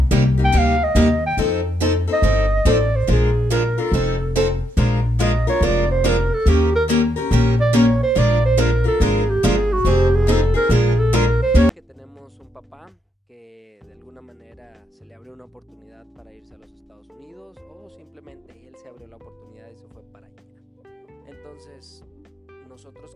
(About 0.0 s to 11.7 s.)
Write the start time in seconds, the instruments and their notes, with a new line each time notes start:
0.11 upright bass C2, steel-string acoustic guitar C3 G3 A#3 D#4 G4
0.38 steel-string acoustic guitar A#3 D#4 G4
0.45 clarinet G5
0.53 upright bass D2, steel-string acoustic guitar C3 G3 A#3 D#4 G4
0.59 clarinet F5
0.84 clarinet D#5
0.95 upright bass D#2, steel-string acoustic guitar C3 G3 A#3 D#4 G4
1.26 clarinet G5
1.37 upright bass F2, steel-string acoustic guitar F3 C4 D#4 A4
1.81 steel-string acoustic guitar F3 C4 D#4 A4
2.07 steel-string acoustic guitar C4 D#4 A4
2.13 clarinet D#5
2.22 upright bass G1, steel-string acoustic guitar F3 C4 D#4 A4
2.65 upright bass A1, steel-string acoustic guitar F3 C4 D#4 A4
2.71 clarinet D5
2.96 clarinet C5
3.07 upright bass A#1, steel-string acoustic guitar F3 G#3 D4 F4 A#4
3.12 clarinet G#4
3.50 steel-string acoustic guitar F3 G#3 D4 F4 A#4, clarinet A#4
3.78 steel-string acoustic guitar D4 F4 A#4, clarinet A4
3.92 upright bass F1, steel-string acoustic guitar F3 C4 D#4 A4
4.36 steel-string acoustic guitar F3 C4 D#4 A4
4.77 upright bass A#1, steel-string acoustic guitar F3 G#3 D4 F4 A#4
5.19 steel-string acoustic guitar F3 G#3 D4 F4 A#4, clarinet D#5
5.47 steel-string acoustic guitar D4 F4 A#4, clarinet C#5
5.61 upright bass F1, steel-string acoustic guitar F3 G#3 D4 F4 A#4
5.65 clarinet D5
5.92 clarinet C5
6.04 steel-string acoustic guitar F3 G#3 D4 F4 A#4
6.09 clarinet A#4
6.34 clarinet A4
6.46 upright bass D#2, steel-string acoustic guitar D#3 A#3 C#4 G4 A#4, clarinet G4
6.76 clarinet A#4
6.88 steel-string acoustic guitar D#3 A#3 C#4 G4 A#4
7.16 steel-string acoustic guitar C#4 G4 A#4
7.31 upright bass A#1, steel-string acoustic guitar D#3 A#3 C#4 G4 A#4
7.61 clarinet D5
7.74 steel-string acoustic guitar D#3 A#3 C#4 G4 A#4, clarinet C#5
8.03 clarinet C5
8.15 upright bass A#1, steel-string acoustic guitar F3 G#3 D4 F4 A#4, clarinet D5
8.46 clarinet C5
8.57 steel-string acoustic guitar F3 G#3 D4 F4 A#4, clarinet A#4
8.84 steel-string acoustic guitar D4 F4 A#4, clarinet A4
9.00 upright bass G#1, steel-string acoustic guitar F3 G#3 D4 F4 A#4, clarinet G#4
9.30 clarinet G4
9.43 upright bass G1, steel-string acoustic guitar F3 G#3 D4 F4 A#4, clarinet G#4
9.73 clarinet F#4
9.84 upright bass F1, steel-string acoustic guitar F3 C4 D#4 G#4
9.90 clarinet G4
10.15 clarinet G#4
10.27 steel-string acoustic guitar F3 C4 D#4 G#4
10.32 clarinet A4
10.54 steel-string acoustic guitar C4 D#4 G#4, clarinet A#4
10.69 upright bass A#1, steel-string acoustic guitar F3 G#3 D4 F4 A#4, clarinet G#4
11.00 clarinet A4
11.13 steel-string acoustic guitar F3 G#3 D4 F4 A#4, clarinet A#4
11.43 clarinet C5
11.54 upright bass D#2, steel-string acoustic guitar D#3 A#3 C#4 G4 A#4
11.58 clarinet C#5